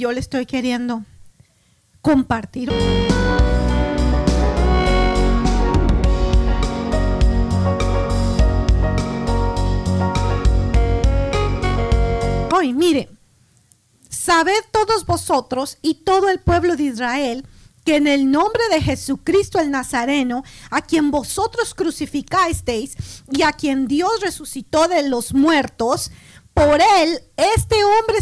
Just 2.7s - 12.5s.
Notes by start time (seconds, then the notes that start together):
Already playing: F#2 C#3 F#3 G#3 A#3 F#4 G#4 A#4 C#5
2.80 F#1 A#3 C#4 G#4, closed hi-hat
3.09 F#1 B4, snare, closed hi-hat, tambourine
3.24 D4 F#4 B4
3.38 B1 B2 D3 F#3 B3 D4 F#4 D5, kick, open hi-hat
3.68 D4, closed hi-hat
3.98 B1, closed hi-hat
4.12 B3 D4 F#4 D5
4.27 B1, snare, closed hi-hat, tambourine
4.42 B3 D4 F#4 G#4
4.57 B1 F#4, closed hi-hat
4.72 D4 F#4 B4
4.85 F#1 F#2 C#3 F#3 A#3 C#4 F#4 C#5, closed hi-hat
5.15 F#1 C#4 F#4 A#4, closed hi-hat
5.45 F#1 F#5, snare
5.60 C#4 F#4 A#4 A#5
5.74 F1, mid tom
5.89 floor tom
6.03 F#1 C#3 F#3 A#3 C#4 F#4 C#5, kick, crash
6.33 F#1, kick, closed hi-hat
6.47 A#3 C#4 F#4 C#5
6.63 cross-stick, closed hi-hat
6.92 F#1 A#3 C#4 F#4 D#5, closed hi-hat
7.21 F#1, kick, closed hi-hat
7.51 F#2, closed hi-hat
7.65 A#3 C#4 F#4 C#5
7.80 F#1, cross-stick, closed hi-hat
7.94 A#3 C#4 F#4 C#5
8.09 F#1, open hi-hat
8.38 F#1 A#3 C#4 F#4 D#5, kick, closed hi-hat
8.68 F#1, kick, closed hi-hat
8.83 A#3 C#4 F#4 D#5
8.98 cross-stick, closed hi-hat
9.27 F#1 A#3 C#4 F#4 A#4, closed hi-hat
9.56 F#1, closed hi-hat
9.86 F#2, closed hi-hat
10.00 A#3 C#4 F#4 A#4
10.15 F#1, cross-stick, closed hi-hat
10.30 A#3 C#4 F#4 C#5
10.45 F#1, kick, closed hi-hat
10.73 F#1 A#3 C#4 F#4 C#5, kick, closed hi-hat
11.04 F#1 C#4, kick, closed hi-hat
11.32 F#1 A#3 C#4 F#4 G#4 C#5, cross-stick, closed hi-hat
11.62 F#1 F#4, closed hi-hat
11.77 A#3 C#4 F#4 C#5
11.92 F#1 A#3, kick, closed hi-hat
12.21 F#1 A#3 C#4 F#4 C#5, closed hi-hat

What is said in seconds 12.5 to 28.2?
hoy. Mire, sabed todos vosotros y todo el pueblo de Israel que en el nombre de Jesucristo el Nazareno, a quien vosotros crucificasteis y a quien Dios resucitó de los muertos, por él este hombre